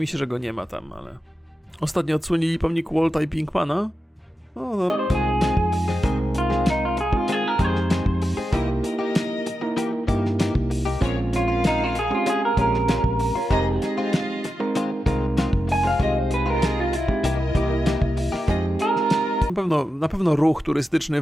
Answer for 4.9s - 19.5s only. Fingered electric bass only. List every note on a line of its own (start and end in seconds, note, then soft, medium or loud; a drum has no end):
5.10 5.51 C2 medium
5.57 5.98 F2 medium
6.04 7.12 C2 medium
7.59 8.00 F2 medium
8.06 8.33 F2 medium
8.37 muted fingered electric bass stroke soft
8.53 8.80 C2 medium
10.08 10.49 G2 medium
10.55 10.96 C2 medium
11.02 12.10 A#1 loud
12.57 12.98 A#1 medium
13.04 13.31 A#1 medium
13.50 13.78 F1 medium
15.06 15.47 C2 medium
15.53 15.93 F1 medium
16.00 17.08 C2 loud
17.24 17.51 C2 loud
17.55 17.96 C2 medium
18.02 18.29 C2 medium
18.33 muted fingered electric bass stroke soft
18.48 18.75 F2 medium